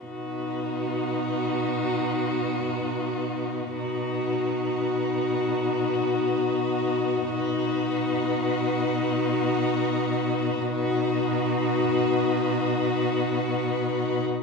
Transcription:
0.02 3.71 B2 soft
0.02 3.70 D#4 soft
0.02 3.70 F#4 soft
0.02 3.71 B4 soft
3.74 7.26 B2 soft
3.74 7.26 D#4 soft
3.74 7.26 F#4 soft
3.74 7.26 B4 soft
7.29 10.63 B2 soft
7.29 10.63 D#4 soft
7.29 10.63 F#4 soft
7.29 10.63 B4 soft
10.67 14.23 B2 soft
10.67 14.23 D#4 soft
10.67 14.24 F#4 soft
10.67 14.23 B4 soft

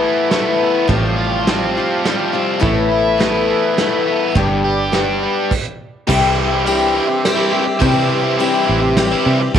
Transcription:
0.00 0.62 A2 medium
0.00 0.30 E3 medium
0.00 0.89 E3 medium
0.00 0.32 A3 medium
0.00 0.32 B3 medium
0.00 0.58 B3 medium
0.00 0.32 E4 medium
0.00 0.89 E4 medium
0.00 0.86 A4 medium
0.00 0.86 E5 medium
0.00 0.87 B5 medium
0.30 0.89 E3 medium
0.30 2.02 A3 medium
0.30 0.89 A3 medium
0.30 0.89 B3 medium
0.30 0.89 E4 medium
0.30 snare medium
0.30 closed hi-hat medium
0.59 0.89 B3 medium
0.88 1.79 A1 medium
0.88 1.46 A2 medium
0.88 2.33 A2 medium
0.88 1.46 F3 medium
0.88 1.47 G3 medium
0.88 1.47 C4 medium
0.88 1.47 F4 medium
0.88 2.61 G4 medium
0.88 2.61 F5 medium
0.88 2.61 A5 medium
0.88 kick loud
0.88 closed hi-hat medium
1.16 2.62 F4 medium
1.47 1.76 F3 medium
1.47 1.76 G3 medium
1.47 2.31 C4 medium
1.47 1.76 C4 medium
1.47 1.76 F4 medium
1.47 snare medium
1.47 closed hi-hat medium
1.76 2.63 F3 medium
1.76 2.05 G3 soft
1.76 2.06 C4 soft
1.76 2.05 F4 soft
2.03 2.34 F3 medium
2.03 2.62 G3 medium
2.03 2.34 G3 medium
2.03 snare medium
2.03 closed hi-hat medium
2.07 2.33 C4 medium
2.07 2.32 F4 medium
2.33 2.61 G3 soft
2.33 2.62 C4 medium
2.33 2.60 C4 soft
2.33 2.61 F4 medium
2.60 3.52 A1 medium
2.60 3.19 A2 medium
2.60 4.07 A2 medium
2.60 3.16 E3 medium
2.60 3.18 A3 medium
2.60 3.19 B3 medium
2.60 3.20 E4 medium
2.60 4.34 A4 medium
2.60 4.34 E5 medium
2.60 5.48 B5 medium
2.60 kick loud
2.60 closed hi-hat medium
2.92 4.36 E4 medium
3.18 3.76 E3 medium
3.18 3.77 A3 medium
3.18 4.05 B3 medium
3.18 3.78 B3 medium
3.18 3.79 E4 medium
3.18 snare medium
3.18 closed hi-hat medium
3.50 4.36 E3 medium
3.77 4.36 E3 medium
3.77 4.36 A3 medium
3.77 4.35 B3 medium
3.77 4.36 E4 medium
3.77 snare medium
3.77 closed hi-hat medium
4.07 4.36 B3 medium
4.35 5.25 G1 loud
4.35 5.51 G2 medium
4.35 4.93 G2 medium
4.35 4.94 D3 medium
4.35 4.91 G3 medium
4.35 4.91 B3 medium
4.35 4.92 D4 medium
4.35 4.93 G4 medium
4.35 5.51 G4 medium
4.35 5.51 D5 medium
4.35 kick loud
4.35 closed hi-hat medium
4.65 5.52 G4 medium
4.92 5.51 G3 medium
4.92 5.51 B3 medium
4.92 5.52 D4 medium
4.92 5.52 G4 medium
4.92 snare medium
4.92 closed hi-hat medium
5.23 5.52 G3 medium
5.51 kick medium
5.51 crash medium
6.07 6.99 C2 medium
6.07 6.66 C3 medium
6.07 6.65 C3 medium
6.07 6.65 E3 medium
6.07 6.53 G3 medium
6.07 6.65 G3 medium
6.07 6.52 C4 loud
6.07 6.66 C4 medium
6.07 6.51 E4 medium
6.07 6.66 G4 medium
6.07 9.51 G4 medium
6.07 9.52 E5 medium
6.07 9.51 C6 medium
6.07 kick loud
6.07 crash loud
6.51 6.65 G3 soft
6.51 6.65 C4 medium
6.51 6.66 E4 medium
6.65 7.24 C3 medium
6.65 6.93 E3 medium
6.65 7.24 E3 medium
6.65 6.94 G3 loud
6.65 7.25 G3 medium
6.65 6.95 C4 medium
6.65 7.25 C4 medium
6.65 6.96 E4 medium
6.65 7.25 G4 medium
6.65 ride medium
6.94 7.08 E3 medium
6.94 7.07 G3 medium
6.94 7.07 C4 medium
6.94 7.07 E4 medium
7.08 muted overdriven electric guitar stroke soft
7.25 7.54 E3 medium
7.25 7.53 G3 medium
7.25 7.53 C4 medium
7.25 7.51 G4 medium
7.25 snare medium
7.25 ride medium
7.36 7.50 G3 medium
7.36 7.50 C4 medium
7.36 7.52 E4 medium
7.50 7.65 E3 medium
7.50 7.65 G3 medium
7.50 7.65 C4 medium
7.50 7.64 E4 medium
7.50 7.80 G4 soft
7.54 7.80 G3 soft
7.54 7.80 C4 soft
7.65 muted overdriven electric guitar stroke soft
7.79 8.36 C3 medium
7.79 8.39 C3 medium
7.79 8.49 C3 medium
7.79 8.37 E3 medium
7.79 8.38 E3 medium
7.79 8.38 G3 medium
7.79 8.25 G3 loud
7.79 8.39 C4 medium
7.79 8.24 C4 loud
7.79 8.23 E4 loud
7.79 8.40 G4 medium
7.79 kick loud
7.79 ride medium
8.24 8.38 G3 medium
8.24 8.38 C4 medium
8.24 8.38 E4 medium
8.38 8.96 C3 medium
8.38 8.64 E3 medium
8.38 8.96 E3 medium
8.38 8.65 G3 medium
8.38 8.96 G3 medium
8.38 8.66 C4 medium
8.38 8.96 C4 medium
8.38 8.66 E4 loud
8.38 8.98 G4 medium
8.38 ride medium
8.65 9.14 A1 medium
8.65 8.80 E3 medium
8.65 8.81 G3 medium
8.65 8.80 C4 medium
8.65 8.80 E4 medium
8.81 muted overdriven electric guitar stroke soft
8.97 9.55 E3 medium
8.97 9.55 G3 medium
8.97 9.55 C4 medium
8.97 9.56 G4 medium
8.97 snare medium
8.97 ride medium
9.11 9.25 G3 medium
9.11 9.25 C4 medium
9.11 9.26 E4 medium
9.26 9.48 C3 medium
9.26 9.41 E3 medium
9.26 9.41 G3 medium
9.26 9.40 C4 medium
9.26 9.40 E4 medium
9.41 muted overdriven electric guitar stroke soft
9.54 9.58 D2 medium
9.54 9.58 F#4 medium
9.54 9.58 D5 medium
9.54 9.58 A5 medium
9.54 kick loud
9.54 ride medium

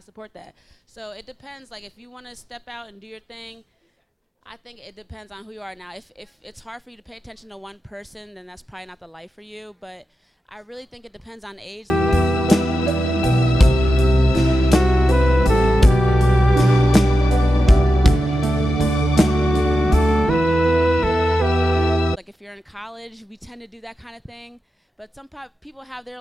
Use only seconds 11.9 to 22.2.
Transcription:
11.90 12.09 E2 medium
11.90 12.10 E3 medium
11.90 14.89 G3 medium
11.90 12.46 B3 medium
11.90 13.60 B3 medium
11.90 12.86 G4 medium
11.90 13.59 B4 medium
11.90 15.79 E5 medium
11.90 15.79 E6 medium
12.11 13.20 E2 medium
12.11 12.86 E3 medium
12.11 12.86 E4 medium
12.11 closed hi-hat soft
12.48 13.22 B3 medium
12.48 13.23 G4 medium
12.48 snare loud
12.48 closed hi-hat medium
12.86 13.59 E3 medium
12.86 14.34 E4 medium
12.86 13.04 D5 medium
12.86 closed hi-hat soft
13.05 13.22 E5 medium
13.23 13.58 B1 medium
13.23 13.60 B3 medium
13.23 15.45 G4 medium
13.23 13.58 G5 medium
13.23 closed hi-hat soft
13.59 14.31 C2 loud
13.59 15.79 C3 medium
13.59 15.81 C4 medium
13.59 13.96 C4 medium
13.59 kick loud
13.59 closed hi-hat loud
13.97 14.69 G3 medium
13.97 15.82 C4 medium
13.97 closed hi-hat medium
14.34 15.42 C2 medium
14.34 15.08 E4 medium
14.34 15.79 E4 medium
14.34 snare soft
14.34 closed hi-hat soft
14.71 15.44 G3 medium
14.71 15.13 F#4 medium
14.71 snare loud
14.71 closed hi-hat medium
15.09 15.81 C4 medium
15.09 15.91 E4 medium
15.09 15.47 B4 loud
15.09 closed hi-hat soft
15.45 15.81 A1 medium
15.45 15.82 G3 medium
15.45 16.93 G4 medium
15.45 15.88 A4 loud
15.45 closed hi-hat soft
15.82 16.54 B1 loud
15.82 18.01 B2 medium
15.82 16.18 B3 medium
15.82 18.04 B4 medium
15.82 20.24 D5 medium
15.82 18.04 D6 medium
15.82 kick loud
15.82 closed hi-hat medium
15.86 17.33 G4 medium
16.19 16.92 G3 medium
16.19 18.05 B3 medium
16.19 closed hi-hat medium
16.56 17.65 B1 medium
16.56 18.01 D4 medium
16.56 17.32 D4 medium
16.56 snare soft
16.56 closed hi-hat soft
16.94 17.66 G3 medium
16.94 17.68 G4 medium
16.94 snare loud
16.94 closed hi-hat medium
17.31 18.03 B3 medium
17.31 18.80 D4 medium
17.31 17.66 F#5 medium
17.31 closed hi-hat soft
17.67 18.04 C2 medium
17.67 18.04 G3 medium
17.67 18.13 G4 medium
17.67 18.03 E5 medium
17.67 kick medium
17.67 closed hi-hat soft
18.04 18.76 D2 medium
18.04 18.78 D3 medium
18.04 18.42 A3 medium
18.04 20.26 A4 medium
18.04 20.26 F#5 medium
18.04 20.26 D6 medium
18.04 kick loud
18.04 closed hi-hat medium
18.42 19.15 A3 medium
18.42 20.36 A3 medium
18.42 closed hi-hat medium
18.79 19.87 D2 medium
18.79 19.52 D3 medium
18.79 19.54 D4 medium
18.79 closed hi-hat soft
19.16 19.90 A3 medium
19.16 19.91 F#4 medium
19.16 19.95 F#4 medium
19.16 snare loud
19.16 closed hi-hat medium
19.54 20.26 D3 soft
19.54 20.36 D4 medium
19.54 closed hi-hat soft
19.91 20.26 D2 medium
19.91 20.27 A3 medium
19.91 20.36 F#4 medium
19.91 20.31 A4 loud
19.91 closed hi-hat soft
20.28 20.98 E2 medium
20.28 22.16 E3 medium
20.28 21.05 B4 loud
20.28 22.16 B4 medium
20.28 22.16 E5 medium
20.28 22.16 E6 medium
20.65 21.38 B3 medium
21.02 22.09 E2 loud
21.02 21.75 E4 medium
21.02 21.43 A4 medium
21.39 22.12 B3 medium
21.39 22.16 G4 medium
21.77 22.16 E4 medium

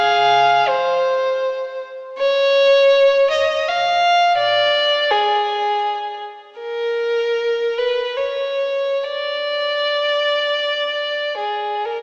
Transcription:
0.00 0.62 G#4 medium
0.00 0.66 F5 medium
0.68 1.82 C5 medium
2.18 3.25 C#5 medium
3.30 3.66 D#5 medium
3.68 4.38 F5 medium
4.38 5.08 D5 medium
5.11 6.21 G#4 medium
6.60 7.75 A#4 medium
7.78 8.19 B4 medium
8.17 9.06 C#5 soft
9.04 11.36 D5 medium
11.37 11.83 G#4 soft
11.85 12.02 A#4 medium

